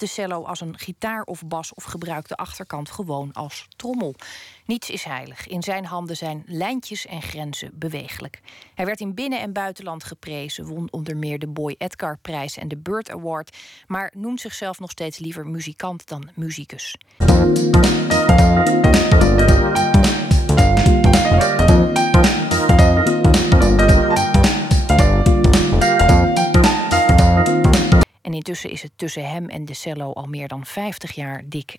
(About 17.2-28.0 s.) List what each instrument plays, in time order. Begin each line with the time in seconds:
Already playing: fm electric piano A3 A#3 F4
17.28 analog synth bass F2, fm electric piano D#3 A#3 C4 F4, kick, closed hi-hat, tambourine, cowbell
17.56 analog synth bass F3, closed hi-hat, tambourine
17.73 analog synth bass F3, tonewheel organ D#4 F4 A#4, kick, closed hi-hat
17.83 snare, closed hi-hat, tambourine, cowbell
18.10 analog synth bass F2, tonewheel organ D#4 F4 A#4, grand piano D#5, open hi-hat, tambourine
18.29 analog synth bass F2, grand piano F5, kick, closed hi-hat
18.38 analog synth bass F2, kick, closed hi-hat, tambourine, cowbell
18.56 tonewheel organ D#4 F4 A#4
18.65 fm electric piano D#3 A#3 C4 D#4, closed hi-hat
18.73 fm electric piano F4
18.84 analog synth bass D#2, grand piano D#5, kick, closed hi-hat
18.93 analog synth bass F2, snare, closed hi-hat, tambourine, cowbell
19.12 analog synth bass F2, tonewheel organ D#4 F4 A#4, kick
19.21 analog synth bass G1, fm electric piano D3 G3 A3 F4, grand piano D5, closed hi-hat, tambourine
19.28 fm electric piano A#3
19.38 tonewheel organ F4 G4 A#4, grand piano D#5, closed hi-hat
19.48 tonewheel organ F4 G4 A#4, kick, closed hi-hat, tambourine, cowbell
19.75 analog synth bass G2, grand piano G5, closed hi-hat, tambourine
19.94 analog synth bass G2, kick, closed hi-hat
20.03 snare, closed hi-hat, tambourine, cowbell
20.31 analog synth bass D2, kick, open hi-hat, tambourine
20.49 analog synth bass D2, closed hi-hat
20.57 analog synth bass G1, grand piano F5, kick, closed hi-hat, tambourine, cowbell
20.77 snare
20.86 fm electric piano D3 G3 A#3 F4, kick, closed hi-hat
21.04 analog synth bass G1, grand piano G5, kick, closed hi-hat
21.13 analog synth bass F1, grand piano F5, snare, closed hi-hat, tambourine, cowbell
21.25 grand piano D#5
21.31 analog synth bass F1, grand piano F5
21.38 tonewheel organ F4 G4 A#4, grand piano C#5 D5, closed hi-hat, tambourine
21.59 analog synth bass E1, grand piano D#5, closed hi-hat
21.68 analog synth bass F2, fm electric piano D#3 A#3 C4 F4, kick, closed hi-hat, tambourine, cowbell
21.96 analog synth bass F3, grand piano G5, closed hi-hat, tambourine
22.14 analog synth bass F3, tonewheel organ D#4 F4 A#4, kick, closed hi-hat
22.23 snare, closed hi-hat, tambourine, cowbell
22.51 analog synth bass F2, tonewheel organ D#4 F4 A#4, open hi-hat, tambourine
22.69 analog synth bass F2, grand piano F5, kick, closed hi-hat
22.78 analog synth bass F2, grand piano D#5, kick, closed hi-hat, tambourine, cowbell
22.97 tonewheel organ D#4 F4 A#4
23.06 fm electric piano D#3 A#3 C4 F4, closed hi-hat
23.24 analog synth bass D#2, kick, closed hi-hat
23.34 analog synth bass F2, snare, closed hi-hat, tambourine, cowbell
23.52 analog synth bass F2, tonewheel organ D#4 F4 A#4, kick
23.60 analog synth bass G1, fm electric piano D3 G3 A#3 F4, grand piano D5, closed hi-hat, tambourine
23.79 tonewheel organ F4 G4 A#4, grand piano D#5, closed hi-hat
23.88 tonewheel organ F4 G4 A#4, kick, closed hi-hat, tambourine, cowbell
24.10 grand piano A5
24.16 analog synth bass G2, grand piano G5, closed hi-hat, tambourine
24.34 analog synth bass G2, kick, closed hi-hat
24.43 snare, closed hi-hat, tambourine, cowbell
24.71 analog synth bass D2, kick, open hi-hat, tambourine
24.89 analog synth bass D2, grand piano F5, closed hi-hat
24.99 analog synth bass G1, grand piano D5, kick, closed hi-hat, tambourine, cowbell
25.26 fm electric piano D3 G3 A#3 F4, kick, closed hi-hat
25.44 analog synth bass G1, kick, closed hi-hat
25.53 analog synth bass F1, snare, closed hi-hat, tambourine, cowbell
25.72 analog synth bass F1
25.81 tonewheel organ F4 G4 A#4, grand piano F5, closed hi-hat, tambourine
25.99 analog synth bass E1, grand piano F5, closed hi-hat
26.08 analog synth bass F2, fm electric piano D#3 A#3 C4 F4, kick, closed hi-hat, tambourine, cowbell
26.36 analog synth bass F3, grand piano G5, closed hi-hat, tambourine
26.54 analog synth bass F3, tonewheel organ D#4 F4 A#4, kick, closed hi-hat
26.64 grand piano A5, snare, closed hi-hat, tambourine, cowbell
26.91 analog synth bass F2, tonewheel organ D#4 F4 A#4, grand piano F5, open hi-hat, tambourine
27.09 analog synth bass F2, kick, closed hi-hat
27.18 analog synth bass F2, kick, closed hi-hat, tambourine, cowbell
27.37 tonewheel organ D#4 F4 A#4
27.46 fm electric piano D#3 A#3 C4 F4, closed hi-hat
27.64 analog synth bass D#2, kick, closed hi-hat
27.73 analog synth bass F2, snare, closed hi-hat, tambourine, cowbell
27.92 analog synth bass F2, tonewheel organ D#4 F4 A#4, kick